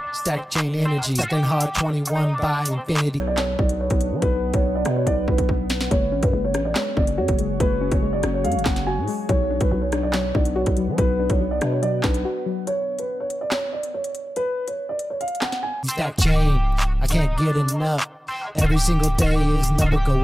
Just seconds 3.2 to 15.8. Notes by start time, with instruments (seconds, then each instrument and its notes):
Already playing: 808-style bass B1, ambient pad B3 D4 B4 F#5
3.27 grand piano D5
3.37 grand piano C#5, snare, clap, closed hi-hat
3.59 808-style bass B1, grand piano D5, kick
3.69 closed hi-hat
3.81 grand piano C#5
3.90 808-style bass B1, kick, closed hi-hat
4.01 closed hi-hat
4.12 808-style bass F#3
4.22 808-style bass B1, grand piano B4, kick, closed hi-hat
4.53 808-style bass B1, grand piano C#5, kick, closed hi-hat
4.75 grand piano D5
4.85 808-style bass B2, cross-stick, closed hi-hat
4.96 grand piano C#5
5.07 808-style bass B1, grand piano D5, kick, closed hi-hat
5.28 808-style bass B1, grand piano B4, kick
5.38 kick, closed hi-hat
5.49 kick
5.70 snare, closed hi-hat
5.81 snare
5.91 808-style bass F#1, ambient pad F#3 F#4 G#4 C#5, synth pluck G#3, grand piano C#5, kick, closed hi-hat
6.12 808-style bass A1, synth pluck C#4
6.23 808-style bass F#2, grand piano B4, kick, closed hi-hat
6.33 808-style bass F#1, synth pluck G#3
6.45 grand piano C#5
6.54 808-style bass A1, synth pluck C#4, cross-stick, closed hi-hat
6.65 grand piano D5
6.75 synth pluck G#3, grand piano C#5, snare, clap, closed hi-hat
6.96 808-style bass F#1, synth pluck C#4, grand piano D5, kick
7.07 closed hi-hat
7.18 808-style bass F#2, synth pluck F#4, grand piano C#5
7.28 808-style bass F#1, kick, closed hi-hat
7.39 synth pluck G#3, closed hi-hat
7.60 808-style bass F#1, synth pluck G#3, grand piano B4, kick, closed hi-hat
7.81 synth pluck C#4
7.91 808-style bass F#1, grand piano C#5, kick, closed hi-hat
8.02 synth pluck G#3
8.13 grand piano D5
8.23 808-style bass F#1, synth pluck C#4, cross-stick, closed hi-hat
8.34 grand piano C#5
8.44 808-style bass F#2, synth pluck G#3, grand piano F5, closed hi-hat
8.52 808-style bass F#1, closed hi-hat
8.59 closed hi-hat
8.65 808-style bass F#1, synth pluck C#4, grand piano F#5, kick, snare, clap
8.76 snare, closed hi-hat
8.87 synth pluck F#4, grand piano G#5
8.97 808-style bass A2
9.08 synth pluck G#3, open hi-hat
9.29 808-style bass B1, synth pluck F#3, ambient pad B3 D4 B4 F#5, grand piano C#5, kick, closed hi-hat
9.50 synth pluck D4
9.61 808-style bass B1, grand piano B4, kick, closed hi-hat
9.71 808-style bass B1, synth pluck F#3
9.82 grand piano C#5
9.92 synth pluck D4, cross-stick, closed hi-hat
10.03 grand piano D5
10.13 synth pluck F#3, grand piano C#5, snare, clap, closed hi-hat
10.35 808-style bass B1, synth pluck D4, grand piano D5, kick
10.45 closed hi-hat
10.56 synth pluck F#4, grand piano C#5
10.66 808-style bass B1, kick, closed hi-hat
10.77 synth pluck F#3, closed hi-hat
10.88 808-style bass F#3
10.98 808-style bass B1, synth pluck F#3, grand piano B4, kick, closed hi-hat
11.19 synth pluck D4
11.30 808-style bass B1, grand piano C#5, kick, closed hi-hat
11.40 synth pluck F#3
11.51 grand piano D5
11.61 808-style bass B2, synth pluck D4, cross-stick, closed hi-hat
11.72 grand piano C#5
11.82 synth pluck F#3, grand piano D5, closed hi-hat
12.03 808-style bass B1, synth pluck D4, grand piano B4, kick, snare, clap
12.14 closed hi-hat
12.25 synth pluck F#4
12.46 synth pluck F#3
12.67 grand piano C#5, closed hi-hat
12.99 grand piano B4, closed hi-hat
13.20 grand piano C#5
13.30 closed hi-hat
13.41 grand piano D5
13.51 grand piano C#5, snare, clap, closed hi-hat
13.73 grand piano D5
13.83 closed hi-hat
13.94 grand piano C#5
14.04 closed hi-hat
14.15 closed hi-hat
14.36 grand piano B4, closed hi-hat
14.68 grand piano C#5, closed hi-hat
14.89 grand piano D5
14.99 closed hi-hat
15.10 grand piano C#5
15.21 grand piano F5, closed hi-hat
15.28 closed hi-hat
15.35 closed hi-hat
15.41 grand piano F#5, snare, clap
15.52 snare, closed hi-hat
15.63 grand piano G#5